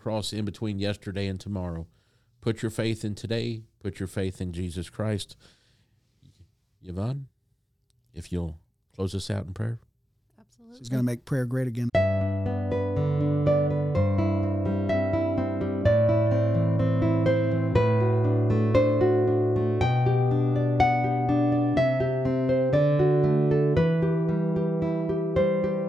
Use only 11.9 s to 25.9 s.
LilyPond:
\new Staff \with { instrumentName = "Nylon-string guitar" } { \time 2/4 \key g \major \tempo 4 = 61 << { e''4. d''8 | c''4 e''4 | d''4. c''8 | b'4 c''4 |
g''4 fis''4 | e''4 d''8 r8 | b'4. c''8 | } \\ { g,16 d'16 b16 b'16 d16 d'16 b16 b'16 | g,16 e'16 c'16 g16 c'16 e'16 c'16 g16 | a,16 e'16 c'16 e16 c'16 e'16 c'16 e16 | a,16 fis'16 d'16 a16 d'16 fis'16 d'16 a16 |
b,16 g'16 d'16 d''16 b16 g'16 d'16 d''16 | c16 g'16 c'16 c''16 d16 fis'16 a16 a'16 | e16 g'16 g16 g'16 e'16 g'16 g16 g'16 | } >> }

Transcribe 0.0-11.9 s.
cross in between yesterday and tomorrow. Put your faith in today. Put your faith in Jesus Christ. Yvonne, if you'll close us out in prayer. Absolutely. She's going to make prayer great again.